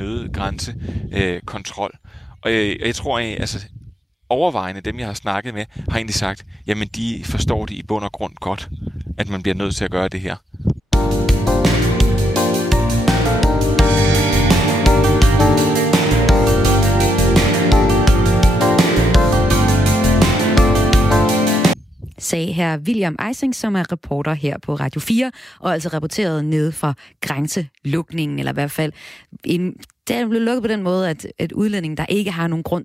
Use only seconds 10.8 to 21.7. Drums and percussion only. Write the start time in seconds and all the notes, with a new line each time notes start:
10.93 kick, closed hi-hat
11.11 closed hi-hat
11.29 kick, closed hi-hat
11.47 closed hi-hat
11.65 snare
11.82 closed hi-hat
12.00 kick, closed hi-hat
12.18 closed hi-hat
12.36 closed hi-hat
12.54 closed hi-hat
12.72 kick, closed hi-hat
12.90 closed hi-hat
13.08 snare
13.25 closed hi-hat
13.43 kick, closed hi-hat
13.61 closed hi-hat
13.79 kick, crash
13.97 closed hi-hat
14.15 closed hi-hat
14.33 closed hi-hat
14.50 snare, closed hi-hat
14.68 closed hi-hat
14.86 kick, closed hi-hat
15.04 closed hi-hat
15.22 kick, closed hi-hat
15.40 closed hi-hat
15.57 closed hi-hat
15.75 closed hi-hat
15.93 snare, closed hi-hat
16.11 closed hi-hat
16.29 kick, open hi-hat
16.47 closed hi-hat
16.65 closed hi-hat
16.83 closed hi-hat
17.00 closed hi-hat
17.18 closed hi-hat
17.36 snare, closed hi-hat
17.54 closed hi-hat
17.72 kick, closed hi-hat
17.89 closed hi-hat
18.07 kick, closed hi-hat
18.26 closed hi-hat
18.43 kick, closed hi-hat
18.61 closed hi-hat
18.79 snare, closed hi-hat
18.96 closed hi-hat
19.14 kick, open hi-hat
19.32 closed hi-hat
19.50 closed hi-hat
19.68 closed hi-hat
19.86 closed hi-hat
20.04 closed hi-hat
20.22 snare, closed hi-hat
20.39 closed hi-hat
20.57 kick, closed hi-hat
20.75 closed hi-hat
20.93 kick, closed hi-hat
21.11 closed hi-hat
21.29 closed hi-hat
21.47 closed hi-hat
21.65 snare, closed hi-hat